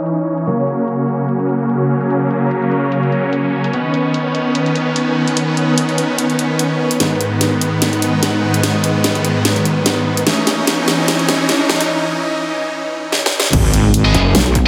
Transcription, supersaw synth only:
Already playing: E3 C#4 D#4
0.47 C#3 F#3 A#3
3.73 D#3 B3
7.00 G#2 D#3 B3
10.27 E3 C#4 D#4

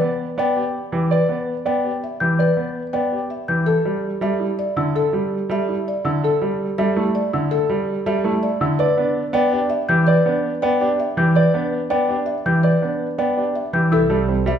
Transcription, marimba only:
0.39 G5
1.12 B4
1.66 G5
2.04 E5
2.40 B4
2.93 G5
3.30 E5
3.66 A4
4.22 E5
4.59 D5
4.96 A4
5.51 E5
5.88 D5
6.24 A4
6.78 E5
7.15 D5
7.51 A4
8.07 E5
8.43 D5
8.79 B4
9.34 G5
9.70 E5
10.07 B4
10.62 G5
11.00 E5
11.36 B4
11.90 G5
12.26 E5
12.63 B4
13.19 G5
13.55 E5
13.93 A4
14.47 E5

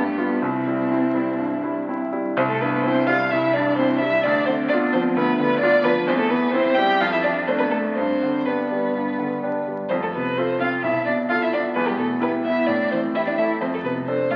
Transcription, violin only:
Already playing: G4
0.40 E4
2.37 C5
2.49 A4
2.60 B4
2.84 C5
3.07 F5
3.31 E5
3.53 D5
3.77 C5
4.00 E5
4.23 D5
4.46 C5
4.68 D5
4.93 C5
5.16 B4
5.38 B4
5.60 D5
5.84 B4
6.07 C5
6.19 A4
6.30 B4
6.51 C5
6.75 G5
7.00 F5
7.13 E5
7.23 D5
7.47 C5
7.58 B4
7.70 A4
7.95 C5
8.45 B4
9.89 C5
10.02 A4
10.14 B4
10.37 C5
10.60 F5
10.83 E5
11.06 D5
11.29 F5
11.43 E5
11.53 D5
11.75 B4
11.87 G4
11.99 A4
12.22 B4
12.44 E5
12.67 D5
12.91 C5
13.15 E5
13.27 D5
13.38 E5
13.61 C5
13.74 A4
13.84 B4
14.07 C5
14.30 F5

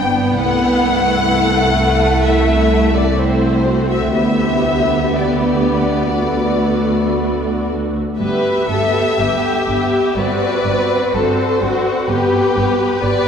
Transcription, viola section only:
Already playing: B3 D4
0.41 A3 E4
2.26 A3 E4
3.19 A3 E4
3.67 F#4
4.16 B3 G4
5.15 B3 G4
6.15 A3 F#4
8.19 B3 G4
8.70 B3 G4
9.19 B3 G4
9.69 B3 G4
10.18 C4 F#4
10.67 C4 F#4
11.15 C4 F#4
11.63 C4 F#4
12.10 B3 G4
12.57 B3 G4
13.03 B3 G4

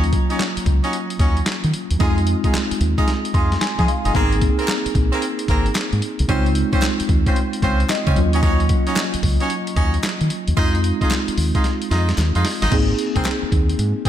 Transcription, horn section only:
0.30 C#4 D#4 F#4 C#5
0.84 C#4 D#4 F#4 C#5
1.20 C#4 D#4 F#4 C#5
2.00 G#3 D#4 F4 G#4
2.44 G#3 D#4 F4 G#4
2.98 G#3 D#4 F4 G#4
3.34 G#3 D#4 F4 G#4
3.79 G#3 D#4 F4 G#4
4.05 G#3 D#4 F4 G#4
4.15 A#3 C4 G#4 A#4
4.59 A#3 C4 G#4 A#4
5.12 A#3 C4 G#4 A#4
5.49 A#3 C4 G#4 A#4
6.29 C4 C#4 F4 C5
6.73 C4 C#4 F4 C5
7.26 C4 C#4 F4 C5
7.62 C4 C#4 F4 C5
8.07 C4 C#4 F4 C5
8.34 C#4 D#4 F#4 C#5
8.43 C#4 D#4 F#4 C#5
8.87 C#4 D#4 F#4 C#5
9.40 C#4 D#4 F#4 C#5
9.76 C#4 D#4 F#4 C#5
10.57 D#4 F4 G#4 D#5
11.01 D#4 F4 G#4 D#5
11.55 D#4 F4 G#4 D#5
11.91 D#4 F4 G#4 D#5
12.35 D#4 F4 G#4 D#5
12.62 D#4 F4 G#4 D#5
13.16 C4 G#4 A#4 C5
14.05 G#4 A#4

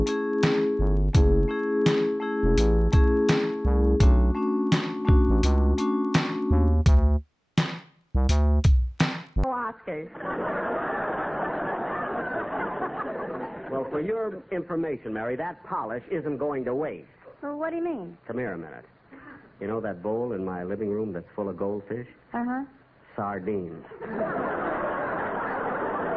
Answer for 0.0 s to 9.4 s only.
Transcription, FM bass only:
0.79 G1
1.15 F#1
2.43 E1
2.58 A1
3.65 C2
4.00 B1
5.29 A1
5.43 C#2
6.51 D#2
6.86 D2
8.15 C2
8.29 D2
9.36 G1

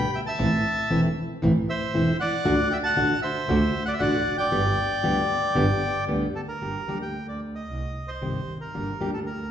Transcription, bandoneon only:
Already playing: G5 B5
0.14 E5 G5
0.26 E5 A5
1.69 C5 E5
2.20 D5 F#5
2.71 E5 G5
2.83 F#5 A5
3.22 C5 E5
3.85 D5 F#5
3.94 E5
3.99 D5 F#5
4.38 D5 G5
6.35 A4
6.48 A#4
7.02 G5
7.29 D5
7.55 D#5
8.08 C5
8.61 A#4
9.14 A4
9.26 A#4

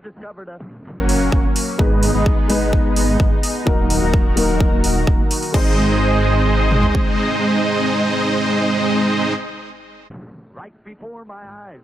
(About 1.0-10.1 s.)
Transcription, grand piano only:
Already playing: F#3 A#3 C#4 A#4
1.78 G#3 B3 D#4 B4
2.48 G#3 B3 D#4 B4
3.65 F#3 A#3 D#4 A#4
4.36 F#3 A#3 D#4 A#4
5.52 G#3 C4 D#4 C5

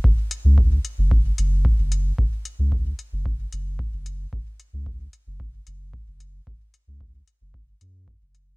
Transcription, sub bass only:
0.04 F#1
0.44 C#2
0.98 F#1
1.38 F#1
1.78 F#1
2.18 F#1
2.59 C#2
3.12 F#1
3.52 F#1
3.93 F#1
4.33 F#1
4.73 C#2
5.27 F#1
5.67 F#1
6.07 F#1
6.47 F#1
6.87 C#2
7.41 F#1
7.81 F#2
8.21 F#1

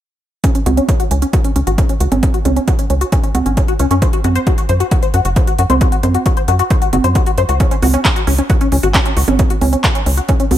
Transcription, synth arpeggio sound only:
0.44 C#4
0.55 C#4
0.66 F#4
0.77 C#4
0.89 C#4
1.00 F#4
1.11 C#4
1.22 C#4
1.33 F#4
1.45 C#4
1.56 C#4
1.67 F#4
1.78 C#4
1.89 C#4
2.00 F#4
2.12 C#4
2.23 C#4
2.34 F#4
2.45 C#4
2.56 C#4
2.68 F#4
2.79 C#4
2.90 C#4
3.01 F#4
3.12 C#4
3.23 C#4
3.35 F#4
3.46 C#4
3.57 C#4
3.68 F#4
3.80 C#4
3.91 C#4
4.02 C5
4.13 F#4
4.24 F#4
4.36 C5
4.47 F#4
4.58 F#4
4.69 C5
4.80 F#4
4.92 F#4
5.03 C5
5.14 F#4
5.25 F#4
5.36 C5
5.47 F#4
5.59 F#4
5.70 C5
5.81 F#4
5.92 F#4
6.03 C5
6.15 F#4
6.26 F#4
6.37 C5
6.48 F#4
6.59 F#4
6.71 C5
6.82 F#4
6.93 F#4
7.04 C5
7.15 F#4
7.27 F#4
7.38 C5
7.49 F#4
7.60 C#4
7.71 C#4
7.83 F#4
7.94 C#4
8.05 C#4
8.16 F#4
8.27 C#4
8.39 C#4
8.50 F#4
8.61 C#4
8.72 C#4
8.83 F#4
8.95 C#4
9.06 C#4
9.17 F#4
9.28 C#4
9.39 C#4
9.50 F#4
9.62 C#4
9.73 C#4
9.84 F#4
9.95 C#4
10.06 C#4
10.17 F#4
10.29 C#4
10.40 C#4
10.51 F#4

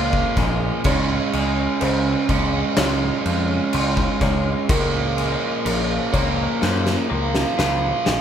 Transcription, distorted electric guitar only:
Already playing: A#2 F3 A#3
0.84 C#3 G#3 C#4
2.28 C#3 G#3 C#4
4.69 A#2 F3 A#3
6.12 A#2 F3 A#3

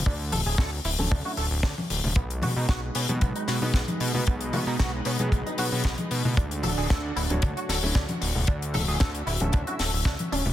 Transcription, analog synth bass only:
0.06 D2
0.32 D1
0.46 D1
0.58 D2
0.85 D1
0.99 D1
1.12 D2
1.37 D1
1.51 D1
1.63 D2
1.90 D1
2.04 D1
2.16 B1
2.42 B2
2.57 B2
2.69 B1
2.95 B2
3.09 B2
3.22 B1
3.48 B2
3.62 B2
3.74 B1
4.01 B2
4.15 B2
4.27 B1
4.53 B2
4.67 B2
4.80 B1
5.06 B2
5.20 B2
5.32 B1
5.58 B2
5.72 B2
5.85 B1
6.11 B2
6.25 B2
6.37 D2
6.64 D1
6.78 D1
6.90 D2
7.16 D1
7.30 D1
7.43 D2
7.69 D1
7.83 D1
7.95 D2
8.21 D1
8.35 D1
8.48 D2
8.74 D1
8.88 D1
9.01 D2
9.27 D1
9.41 D1
9.54 D2
9.79 D1
9.93 D1
10.05 D2
10.32 D1
10.46 D1

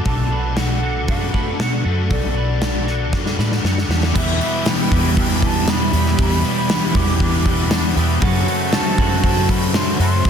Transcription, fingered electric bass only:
0.05 B1
1.09 F#2
1.59 B2
1.85 F#2
2.11 B1
3.13 F#2
3.38 A2
3.64 F#2
3.88 E2
4.16 E2
4.92 E2
5.93 E2
6.18 E2
6.95 E2
7.96 E2
8.22 F#2
8.98 F#2
9.99 F#2
10.25 F#2

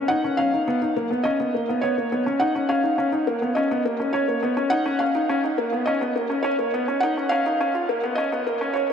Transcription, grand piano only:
0.10 D#4
0.24 C#4
0.39 C#4
0.53 D#4
0.68 B3
0.82 D#4
0.96 A#3
1.10 B3
1.25 C#4
1.40 B3
1.54 A#3
1.69 B3
1.83 B3
1.98 A#3
2.12 B3
2.26 C#4
2.41 D#4
2.55 C#4
2.69 C#4
2.83 D#4
2.98 C#4
3.12 D#4
3.27 A#3
3.42 B3
3.56 C#4
3.71 B3
3.85 A#3
4.00 C#4
4.14 C#4
4.28 A#3
4.43 B3
4.57 C#4
4.71 D#4
4.86 C#4
5.00 C#4
5.15 D#4
5.29 C#4
5.44 D#4
5.58 A#3
5.72 B3
5.87 C#4
6.01 B3
6.16 A#3
6.30 C#4
6.44 C#4
6.59 A#3
6.74 B3
6.88 C#4
7.03 D#4
7.17 C#4
7.32 C#4
7.46 D#4
7.61 C#4
7.74 F4
7.89 A#3
8.04 B3
8.18 C#4
8.32 B3
8.47 A#3
8.61 C#4
8.75 C#4

